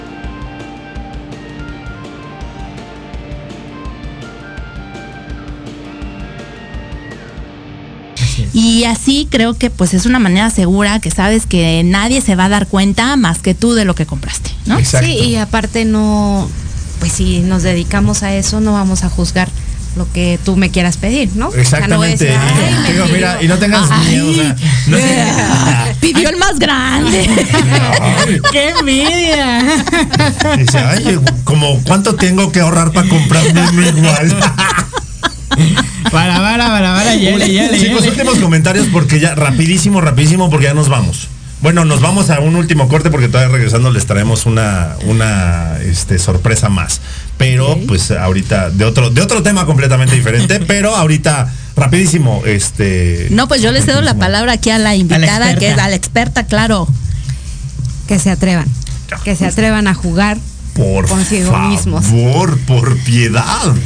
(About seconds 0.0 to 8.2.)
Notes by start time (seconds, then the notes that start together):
Already playing: G2 D3
0.04 A#3 D4, ride
0.08 G3 G4
0.22 D3 G3 A#3, kick, ride
0.26 D4 C5
0.40 D3 G3 A#3 D4, kick, ride
0.44 G2 G4
0.58 D3 G3 A#3, snare, ride
0.63 D4
0.76 A#3 D4, ride
0.80 G3
0.94 G2 D3 G3 A#3, kick, ride
0.98 D4
1.13 A#3 D4, kick, ride
1.17 G3
1.30 G2 D3 G3 A#3 A#5, snare, ride
1.34 D4
1.48 G3 A#3 D4, ride
1.59 F5, kick
1.68 D3 G3 A#3 G5, kick, ride
1.72 D4
1.82 D4 F5, kick, ride
1.87 G2 D3 G3 A#3
1.93 C5
2.04 D3 G3 A#3 D5, snare, ride
2.08 D4
2.18 C5
2.23 A#3 D4, ride
2.27 G3 G4
2.40 G2 D3 G3 A#3 A#4, kick, crash
2.45 D4
2.54 D4 G4
2.59 G3 A#3, kick, ride
2.66 D4
2.77 G2 D3 G3 A#3 F4, snare, ride
2.81 D4
2.92 D4, ride
2.97 G3 A#3
3.05 D4
3.13 D3 G3 A#3 D4, kick, ride
3.30 G2 D3 G3 A#3 D4, kick, ride
3.47 D3 G3 A#3, snare, ride
3.52 D4
3.67 G3 A#3 D4, ride
3.72 C5
3.84 G2 D3 G3 A#3, kick, ride
3.89 D4 D5
4.03 A#3 D4, kick, ride
4.09 G3
4.21 G2 D3 G3 A#3 F5, snare, ride
4.26 D4
4.39 G3 A#3 D4 G5, ride
4.56 D3 G3 A#3 D4 F5, kick, ride
4.74 D3 G3 A#3 D4 G5, kick, ride
4.78 G2
4.93 D3 G3 A#3, snare, ride
4.97 D4
5.10 A#3 D4, ride
5.14 G3
5.28 G2 D3 G3 A#3, kick, ride
5.33 D4
5.46 A#3 D4, kick, ride
5.50 G3
5.64 G2 D3 G3 A#3, snare, ride
5.68 D4
5.82 A#3 D4 D5 G5, ride
5.86 G3
6.01 D3 G3 A#3 D5 G5, kick, ride
6.06 D4
6.18 D3 G3 A#3 D4 F5 A#5, kick, ride
6.23 G2
6.37 D3 G3 A#3 D4 F5 A#5, snare, ride
6.54 A#3 D4 A#5, ride
6.59 G3
6.72 G2 D3 G3 A#3, kick, ride
6.76 D4
6.91 A#3 D4, kick, ride
6.95 G3
7.09 G2 D3 G3 A#3 D4, snare, ride
7.27 A#3 D4, ride
7.31 G3
7.37 kick
7.45 D3 G3 A#3
7.50 D4
7.64 D3 G3 A#3 D4
7.69 G2
7.82 D3 G3 A#3
7.87 D4
8.00 A#3 D4
8.04 G3